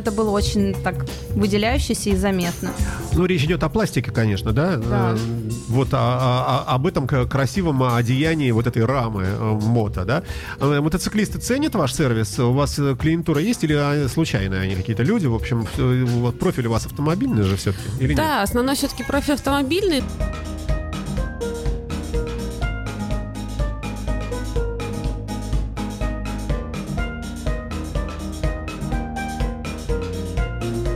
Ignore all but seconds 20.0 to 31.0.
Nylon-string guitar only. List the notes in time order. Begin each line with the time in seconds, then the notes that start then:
Already playing: G3 A#3 D#4
20.20 G3 A#3 D#4
20.44 G3 A#3 D#4
20.93 G3 A#3 D#4
21.06 G3 A#3 D#4
21.41 G3 A#3 D#4
21.89 G3 A#3 D4
22.13 G3 A#3 D#4
22.37 G3 A#3 D#4
22.86 G#3 B3 D#4
22.98 G#3 B3 D#4
23.34 G#3 B3 D#4
23.83 G#3 B3 D#4
24.07 G#3 B3 D#4
24.31 G#3 B3 D#4
24.80 G#3 B3 D#4
24.92 G#3 B3 D#4
25.28 G#3 B3 D#4
25.76 G#3 B3 D#4
26.01 G#3 B3 D#4
26.26 G#3 B3 D#4
26.73 G3 A#3 D#4
26.87 G3 A#3 D#4
27.22 G3 A#3 D4
27.71 G3 A#3 D#4
27.95 G3 A#3 D#4
28.19 G3 A#3 D#4
28.68 G3 A#3 D#4
28.81 G3 A#3 D#4
29.17 G3 A#3 D#4
29.64 G3 A#3 D#4
29.89 G3 A#3 D#4
30.13 G3 A#3 D#4
30.60 A#3 C4 F4
30.72 A#3 C4 F4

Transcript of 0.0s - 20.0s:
это было очень так выделяющееся и заметно. Ну, речь идет о пластике, конечно, да? Да. Э, Вот о- о- об этом красивом одеянии вот этой рамы э, мото, да? Э, Мотоциклисты ценят ваш сервис? У вас клиентура есть или а, случайные они какие-то люди? В общем, вот профиль у вас автомобильный же все-таки? Или нет? Да, основной все-таки профиль автомобильный,